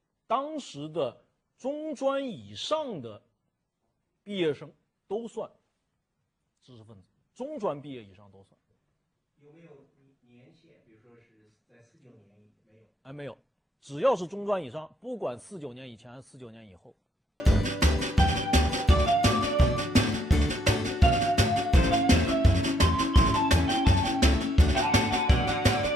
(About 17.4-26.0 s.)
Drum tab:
HH |----p-------p---|----p-------p---|----p-------p---|----p-------p---|
SD |o-o-o-o-ooo-o-o-|ooo-o-o-o-o-o-o-|ooo-o-o-ooo-o-o-|ooo-o-o-ooo-o-o-|
BD |o-------o-------|o-------o-------|o-------o-------|o-------o-------|

HH |----p-------p---|----p-------p---|
SD |ooo-o-o-ooo-o-o-|ooo-o-o-o-o-o-o-|
BD |o-------o-------|o-------o-------|